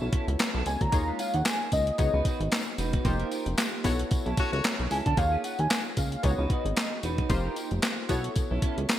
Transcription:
Already playing: analog polysynth B3 E4 F#4 A4 C#5
0.01 analog synth bass B1, clean electric guitar C#4 E4 A4
0.12 clean electric guitar C#4 E4 A4, kick, closed hi-hat
0.27 analog synth bass C#2, muted clean electric guitar stroke, closed hi-hat
0.39 muted clean electric guitar stroke, snare, clap, closed hi-hat, tambourine
0.54 analog synth bass B1, clean electric guitar C#4 E4 A4
0.66 analog synth bass C#2, soft synth lead G#5, muted clean electric guitar stroke, closed hi-hat, tambourine
0.81 analog synth bass D2, soft synth lead A#5, muted clean electric guitar stroke, kick, closed hi-hat
0.92 analog synth bass D#2, analog polysynth A#3 D#4 F4 G#4 C#5, kick, closed hi-hat, tambourine
1.07 clean electric guitar G#3 C#4 F4
1.19 clean electric guitar G#3 C#4 F4, soft synth lead F5, closed hi-hat, tambourine
1.34 analog synth bass D#2, soft synth lead F#5, muted clean electric guitar stroke, closed hi-hat
1.45 soft synth lead G#5, snare, clap, closed hi-hat, tambourine
1.60 muted clean electric guitar stroke
1.72 analog synth bass C#2, soft synth lead D#5, kick, closed hi-hat, tambourine
1.87 muted clean electric guitar stroke, closed hi-hat
1.98 analog synth bass C#2, analog polysynth B3 D#4 F#4 G#4 C#5, muted clean electric guitar stroke, kick, closed hi-hat, tambourine
2.13 analog synth bass C#2, clean electric guitar D#4 F#4 B4
2.25 clean electric guitar D#4 F#4 B4, kick, closed hi-hat, tambourine
2.40 analog synth bass G#1, muted clean electric guitar stroke, closed hi-hat
2.52 snare, clap, closed hi-hat, tambourine
2.67 muted clean electric guitar stroke
2.78 analog synth bass E1, clean electric guitar D#4 F#4 B4, closed hi-hat, tambourine
2.93 clean electric guitar D#4 F#4 B4, kick, closed hi-hat
3.05 analog synth bass F1, analog polysynth A#3 D#4 F4 G4 C5, muted clean electric guitar stroke, kick, closed hi-hat, tambourine
3.20 clean electric guitar D#4 G4 A#4, closed hi-hat
3.31 clean electric guitar D#4 G4 A#4, closed hi-hat, tambourine
3.46 analog synth bass F1, muted clean electric guitar stroke, closed hi-hat
3.58 muted clean electric guitar stroke, snare, clap, closed hi-hat, tambourine
3.73 muted clean electric guitar stroke
3.84 analog synth bass B1, analog polysynth B3 E4 F#4 A4 C#5, kick, open hi-hat, tambourine
3.99 muted clean electric guitar stroke, closed hi-hat
4.11 muted clean electric guitar stroke, kick, closed hi-hat, tambourine
4.26 analog synth bass B1, clean electric guitar C#4 E4 A4, closed hi-hat
4.37 horn section A3 F#4 C#5, clean electric guitar C#4 E4 A4, kick, closed hi-hat, tambourine
4.52 analog synth bass C#2, horn section A3 F#4 C#5, muted clean electric guitar stroke, closed hi-hat
4.64 muted clean electric guitar stroke, snare, clap, closed hi-hat, tambourine
4.79 analog synth bass B1, muted clean electric guitar stroke, closed hi-hat
4.91 analog synth bass C#2, clean electric guitar C#4 E4 A4, soft synth lead G#5, open hi-hat, tambourine
5.05 analog synth bass D2, clean electric guitar C#4 E4 A4, soft synth lead A5, kick, closed hi-hat
5.17 analog synth bass D#2, analog polysynth A#3 D#4 F4 G#4 C#5, soft synth lead F5, muted clean electric guitar stroke, kick, closed hi-hat, tambourine
5.32 clean electric guitar C#4 F4 G#4
5.43 clean electric guitar C#4 F4 G#4, soft synth lead F#5, closed hi-hat, tambourine
5.58 analog synth bass D#2, soft synth lead G#5, muted clean electric guitar stroke, closed hi-hat
5.70 soft synth lead G#5, snare, clap, closed hi-hat, tambourine
5.85 muted clean electric guitar stroke
5.97 analog synth bass C#2, soft synth lead F5, kick, closed hi-hat, tambourine
6.12 soft synth lead F5, muted clean electric guitar stroke, closed hi-hat
6.23 analog synth bass C#2, analog polysynth B3 D#4 F4 G#4 C#5, soft synth lead C#5, muted clean electric guitar stroke, kick, closed hi-hat, tambourine
6.30 analog polysynth F#4
6.38 analog synth bass C#2, clean electric guitar D#4 F#4 B4
6.50 clean electric guitar D#4 F#4 B4, soft synth lead D#5, kick, closed hi-hat
6.65 analog synth bass G#1, muted clean electric guitar stroke, closed hi-hat
6.77 snare, clap, closed hi-hat, tambourine
6.92 muted clean electric guitar stroke
7.03 analog synth bass E1, clean electric guitar D#4 F#4 B4, closed hi-hat, tambourine
7.18 clean electric guitar D#4 F#4 B4, kick, closed hi-hat
7.29 analog synth bass F1, analog polysynth A#3 D#4 F4 G4 C5, muted clean electric guitar stroke, kick, closed hi-hat, tambourine
7.44 clean electric guitar D#4 G4 A#4
7.56 clean electric guitar D#4 G4 A#4, closed hi-hat, tambourine
7.71 analog synth bass F1, muted clean electric guitar stroke, closed hi-hat
7.82 snare, clap, closed hi-hat, tambourine
7.98 muted clean electric guitar stroke
8.09 analog synth bass B1, analog polysynth B3 E4 F#4 A4 C#5, kick, closed hi-hat, tambourine
8.24 muted clean electric guitar stroke, closed hi-hat
8.36 muted clean electric guitar stroke, kick, closed hi-hat, tambourine
8.50 analog synth bass B1, clean electric guitar C#4 E4 A4
8.62 clean electric guitar C#4 E4 A4, kick, closed hi-hat
8.77 analog synth bass C#2, muted clean electric guitar stroke, closed hi-hat
8.89 muted clean electric guitar stroke, snare, clap, closed hi-hat, tambourine

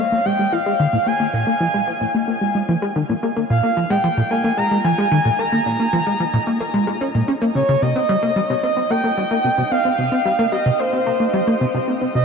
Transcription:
Already playing: ambient pad A#3 D#4 F4 C#5, synth texture D#4 D#5
0.00 soft synth lead F5
0.12 analog synth bass A#3
0.25 analog synth bass G#3, soft synth lead G5
0.39 analog synth bass G#3
0.52 analog synth bass F3, soft synth lead F5
0.66 analog synth bass G#3
0.80 analog synth bass D#3
0.93 analog synth bass A#2
1.06 analog synth bass A#3, soft synth lead G#5
1.20 analog synth bass A#3
1.33 analog synth bass A#2, soft synth lead G#5
1.47 analog synth bass A#3
1.60 analog synth bass F3
1.74 analog synth bass G#3
1.87 analog synth bass F3
2.01 analog synth bass A#2
2.14 analog synth bass A#3
2.28 analog synth bass A#3
2.41 analog synth bass G#3
2.55 analog synth bass G#3
2.69 analog synth bass F3
2.82 analog synth bass G#3
2.96 analog synth bass D#3
3.09 analog synth bass A#2
3.22 analog synth bass A#3, ambient pad D#5
3.36 analog synth bass A#3
3.50 analog synth bass A#2, soft synth lead F5
3.63 analog synth bass A#3
3.77 analog synth bass F3
3.90 analog synth bass G#3, soft synth lead G5
4.04 analog synth bass F3
4.17 analog synth bass A#2
4.31 analog synth bass A#3, soft synth lead G#5
4.44 analog synth bass A#3
4.57 analog synth bass G#3, soft synth lead A#5
4.71 analog synth bass G#3
4.84 analog synth bass F3, soft synth lead G#5
4.98 analog synth bass G#3
5.11 analog synth bass D#3
5.25 analog synth bass A#2
5.39 analog synth bass A#3, soft synth lead A#5
5.52 analog synth bass A#3
5.66 analog synth bass A#2, soft synth lead A#5
5.80 analog synth bass A#3
5.93 analog synth bass F3
6.07 analog synth bass G#3
6.20 analog synth bass F3
6.33 analog synth bass A#2
6.47 analog synth bass A#3
6.60 analog synth bass A#3
6.74 analog synth bass G#3
6.87 analog synth bass G#3
7.01 analog synth bass C#4
7.15 analog synth bass A#2
7.28 analog synth bass C#4
7.42 analog synth bass A#3
7.55 analog synth bass C#3, soft synth lead C#5
7.69 analog synth bass C#3
7.82 analog synth bass C3, ambient pad C4, soft synth lead D#5
7.96 analog synth bass C4
8.09 analog synth bass G3
8.14 ambient pad G4
8.23 analog synth bass A#3
8.36 analog synth bass G3
8.50 analog synth bass C3
8.63 analog synth bass C4, soft synth lead D#5
8.77 analog synth bass C4
8.90 analog synth bass A#3, soft synth lead G5
9.04 analog synth bass A#3
9.17 analog synth bass G3
9.31 analog synth bass A#3
9.44 analog synth bass C3
9.58 analog synth bass C3
9.71 analog synth bass C4, soft synth lead F5
9.85 analog synth bass C4
9.98 analog synth bass C3
10.12 analog synth bass C4
10.25 analog synth bass G3
10.39 analog synth bass A#3
10.52 analog synth bass G3, soft synth lead D#5
10.66 analog synth bass C3
10.79 analog synth bass C4, soft synth lead C5
10.93 analog synth bass C4
11.06 analog synth bass A#3
11.20 analog synth bass A#3
11.34 analog synth bass G3
11.47 analog synth bass A#3
11.61 analog synth bass C3
11.74 analog synth bass C3
11.88 analog synth bass C4
12.01 analog synth bass C4
12.15 analog synth bass C3, soft synth lead D#5

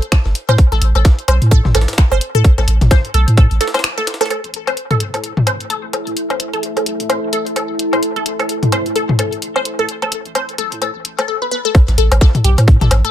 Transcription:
0.02 closed hi-hat
0.12 synth arpeggio sound A4, finger snap, kick, snare, closed hi-hat, low woodblock
0.25 sub bass G1, snare
0.35 closed hi-hat
0.49 sub bass A2, synth arpeggio sound C5, closed hi-hat, low woodblock
0.58 kick, closed hi-hat
0.72 sub bass A1, synth arpeggio sound A4, snare, closed hi-hat
0.82 sub bass A1, closed hi-hat
0.95 sub bass A1, synth arpeggio sound A4, closed hi-hat, low woodblock
1.05 kick, snare, closed hi-hat
1.19 closed hi-hat
1.28 sub bass B1, synth arpeggio sound C5, closed hi-hat, low woodblock
1.42 sub bass A2, closed hi-hat
1.51 synth arpeggio sound A4, kick, closed hi-hat
1.65 sub bass A1, snare, mid tom
1.75 sub bass A1, synth arpeggio sound A4, snare, closed hi-hat, low woodblock
1.81 snare, closed hi-hat
1.88 snare, closed hi-hat
1.93 snare, closed hi-hat
1.98 finger snap, kick, snare, closed hi-hat
2.11 sub bass G1, synth arpeggio sound C5, closed hi-hat, low woodblock
2.21 closed hi-hat
2.35 sub bass A2, synth arpeggio sound A4, closed hi-hat
2.44 kick, closed hi-hat
2.58 sub bass A1, synth arpeggio sound A4, snare, closed hi-hat, low woodblock
2.68 sub bass A1, closed hi-hat
2.81 sub bass A1, snare, closed hi-hat, mid tom
2.91 synth arpeggio sound C5, kick, snare, closed hi-hat, low woodblock
3.05 closed hi-hat
3.14 sub bass B1, synth arpeggio sound A4, closed hi-hat
3.28 sub bass A2, closed hi-hat
3.37 synth arpeggio sound A4, kick, closed hi-hat, low woodblock
3.51 sub bass A1, closed hi-hat
3.61 synth arpeggio sound A4, snare, closed hi-hat
3.68 snare, closed hi-hat
3.74 synth arpeggio sound C5, snare, closed hi-hat, low woodblock
3.79 snare, closed hi-hat
3.84 finger snap, snare, closed hi-hat
3.98 synth arpeggio sound A4, snare, closed hi-hat
4.07 snare, closed hi-hat
4.14 snare, closed hi-hat
4.21 synth arpeggio sound A4, snare, closed hi-hat, low woodblock
4.26 snare, closed hi-hat
4.30 ambient pad E4, synth arpeggio sound A4, closed hi-hat, low woodblock
4.44 sub bass A1, closed hi-hat
4.49 ambient pad A4
4.54 sub bass A1, closed hi-hat
4.67 sub bass A1, synth arpeggio sound C5, closed hi-hat, low woodblock
4.77 closed hi-hat
4.89 synth arpeggio sound A4, ambient pad E5, closed hi-hat, mid tom
5.00 sub bass B1, closed hi-hat
5.14 sub bass A2, synth arpeggio sound A4, closed hi-hat, low woodblock
5.24 closed hi-hat
5.37 sub bass A1, mid tom
5.47 sub bass A1, synth arpeggio sound C5, ambient pad A5, closed hi-hat, low woodblock
5.60 closed hi-hat
5.70 synth arpeggio sound A4, closed hi-hat
5.84 sub bass G1
5.93 synth arpeggio sound A4, closed hi-hat, low woodblock
6.07 sub bass A2, closed hi-hat
6.17 closed hi-hat
6.30 sub bass A1, synth arpeggio sound C5, closed hi-hat, low woodblock
6.40 sub bass A1, closed hi-hat
6.53 sub bass A1, synth arpeggio sound A4, closed hi-hat
6.63 closed hi-hat
6.77 synth arpeggio sound A4, closed hi-hat, low woodblock
6.86 sub bass B1, closed hi-hat
7.00 sub bass A2, closed hi-hat
7.10 synth arpeggio sound C5, closed hi-hat, low woodblock
7.23 sub bass A1
7.33 sub bass A1, synth arpeggio sound A4, closed hi-hat
7.47 closed hi-hat
7.56 synth arpeggio sound A4, closed hi-hat, low woodblock
7.70 sub bass G1
7.79 closed hi-hat
7.93 sub bass A2, synth arpeggio sound C5, closed hi-hat, low woodblock
8.03 closed hi-hat
8.16 sub bass A1, synth arpeggio sound A4, closed hi-hat
8.26 sub bass A1, closed hi-hat
8.39 sub bass A1, synth arpeggio sound A4, closed hi-hat, low woodblock
8.49 closed hi-hat
8.63 closed hi-hat, mid tom
8.72 sub bass B1, synth arpeggio sound C5, closed hi-hat, low woodblock
8.86 sub bass A2, closed hi-hat
8.96 synth arpeggio sound A4, closed hi-hat
9.09 sub bass A1, mid tom
9.19 sub bass A1, synth arpeggio sound A4, closed hi-hat, low woodblock
9.33 closed hi-hat
9.42 closed hi-hat
9.56 sub bass G1, synth arpeggio sound C5, low woodblock
9.65 closed hi-hat
9.79 sub bass A2, synth arpeggio sound A4, closed hi-hat
9.89 closed hi-hat
10.02 sub bass A1, synth arpeggio sound A4, closed hi-hat, low woodblock
10.12 sub bass A1, closed hi-hat
10.26 sub bass A1, closed hi-hat
10.35 synth arpeggio sound C5, closed hi-hat, low woodblock
10.49 closed hi-hat
10.58 sub bass B1, synth arpeggio sound A4, closed hi-hat
10.72 sub bass A2, closed hi-hat
10.82 synth arpeggio sound A4, closed hi-hat, low woodblock
10.95 sub bass A1
11.05 sub bass A1, closed hi-hat
11.19 synth arpeggio sound A4, closed hi-hat, low woodblock
11.28 synth arpeggio sound A4
11.42 synth arpeggio sound B4
11.51 synth arpeggio sound B4
11.65 synth arpeggio sound A4
11.75 kick, closed hi-hat, low woodblock
11.88 sub bass A1, snare, closed hi-hat
11.98 sub bass A1, synth arpeggio sound A4, closed hi-hat
12.12 sub bass A1, closed hi-hat, low woodblock
12.21 synth arpeggio sound A4, kick, snare, closed hi-hat
12.35 closed hi-hat, mid tom
12.44 sub bass B1, synth arpeggio sound G4, closed hi-hat
12.58 sub bass A2, closed hi-hat, low woodblock
12.68 kick, closed hi-hat
12.81 sub bass A1, synth arpeggio sound A4, snare, closed hi-hat, mid tom
12.91 sub bass A1, snare, closed hi-hat, low woodblock
13.05 synth arpeggio sound A4, closed hi-hat

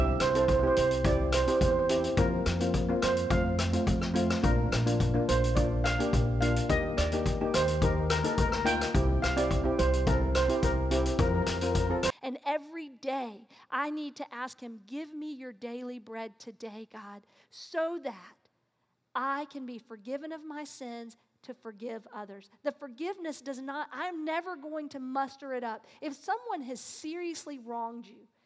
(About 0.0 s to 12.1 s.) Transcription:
Already playing: upright bass C2, steel pan C4 E4 G4 E5
0.20 upright bass C2, steel pan C5, cross-stick, closed hi-hat
0.30 steel pan C5
0.35 steel pan C4 E4 A4 C5, closed hi-hat
0.44 steel pan C5
0.48 kick, closed hi-hat
0.53 steel pan C5
0.59 steel pan C4 E4 C5
0.63 steel pan G4 C5
0.76 upright bass C2, steel pan C5, closed hi-hat
0.91 closed hi-hat
1.04 steel pan C4 E4 G4 D5, kick, closed hi-hat
1.32 steel pan C5, cross-stick, closed hi-hat
1.42 steel pan C5
1.47 steel pan C4 E4 G4 C5, closed hi-hat
1.57 steel pan C5
1.61 upright bass E2, steel pan C5, kick, closed hi-hat
1.71 steel pan C5
1.79 steel pan C5
1.89 steel pan C4 E4 G4, closed hi-hat
2.04 closed hi-hat
2.17 upright bass F2, steel pan A#3 C4 F4 A#4, kick, closed hi-hat
2.46 upright bass F2, cross-stick, closed hi-hat
2.60 steel pan A#3 C4 F4, closed hi-hat
2.74 kick, closed hi-hat
2.88 steel pan A#3 C4 F4
3.02 upright bass F2, steel pan C5, cross-stick, closed hi-hat
3.17 closed hi-hat
3.30 upright bass F2, steel pan A3 C4 F4 F5, kick, closed hi-hat
3.59 cross-stick, closed hi-hat
3.73 steel pan A3 C4 F4, closed hi-hat
3.87 upright bass F2, kick, closed hi-hat
4.01 cross-stick
4.14 steel pan A3 C4 F4, closed hi-hat
4.30 cross-stick, closed hi-hat
4.43 upright bass A#1, steel pan A#3 D4 F4 A#4, kick, closed hi-hat
4.72 upright bass A#1, cross-stick, closed hi-hat
4.86 steel pan A#3 D4 F4, closed hi-hat
5.00 kick, closed hi-hat
5.14 steel pan A#3 D4 F4
5.29 upright bass A#1, steel pan C5, closed hi-hat
5.44 closed hi-hat
5.55 steel pan A#3 D4 F4 D5, kick, closed hi-hat
5.84 steel pan F5, cross-stick, closed hi-hat
5.99 steel pan A#3 D4 G4, closed hi-hat
6.13 upright bass A#1, kick, closed hi-hat
6.41 steel pan A#3 D4 F4 F5, closed hi-hat
6.56 closed hi-hat
6.69 upright bass D#2, steel pan A#3 D#4 G4 D#5, kick, closed hi-hat
6.97 upright bass D#2, steel pan D5, cross-stick, closed hi-hat
7.12 steel pan A#3 D#4 G4, closed hi-hat
7.26 kick, closed hi-hat
7.41 steel pan A#3 D#4 G4
7.54 upright bass D#2, steel pan C5, cross-stick, closed hi-hat
7.68 closed hi-hat
7.82 steel pan A#3 D#4 G4 A#4, kick, closed hi-hat
8.10 steel pan A#4, cross-stick, closed hi-hat
8.19 steel pan A#4
8.24 steel pan A#3 D#4 A4 A#4, closed hi-hat
8.33 steel pan A#4
8.38 upright bass D2, steel pan A#4, kick, closed hi-hat
8.49 steel pan A#4, cross-stick
8.56 steel pan A#4
8.65 steel pan A#3 D#4 F4 G5, closed hi-hat
8.81 cross-stick, closed hi-hat
8.94 upright bass C2, steel pan C4 E4 G4, kick, closed hi-hat
9.22 upright bass C2, steel pan F5, cross-stick, closed hi-hat
9.36 steel pan C4 E4 G4 D5, closed hi-hat
9.51 kick, closed hi-hat
9.64 steel pan C4 E4 G4
9.79 upright bass C2, steel pan C5, closed hi-hat
9.93 closed hi-hat
10.07 steel pan C4 E4 A4 A#4, kick, closed hi-hat
10.35 steel pan C5, cross-stick, closed hi-hat
10.48 steel pan C4 E4 G4, closed hi-hat
10.63 upright bass C2, steel pan A#4, kick, closed hi-hat
10.91 steel pan C4 E4 G4, closed hi-hat
11.06 closed hi-hat
11.19 upright bass F2, steel pan C4 F4 A#4, kick, closed hi-hat
11.28 steel pan A#4
11.34 steel pan A#4
11.42 steel pan A#4
11.46 upright bass F2, steel pan A#4, cross-stick, closed hi-hat
11.57 steel pan A#4
11.61 steel pan C4 F4 A#4, closed hi-hat
11.72 steel pan A#4, kick, closed hi-hat
11.80 steel pan A#4
11.87 steel pan C4 F4 A4 A#4
12.03 upright bass F2, steel pan C5, cross-stick, closed hi-hat

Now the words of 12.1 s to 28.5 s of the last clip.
And every day I need to ask Him, give me your daily bread today, God, so that I can be forgiven of my sins to forgive others. The forgiveness does not, I'm never going to muster it up. If someone has seriously wronged you,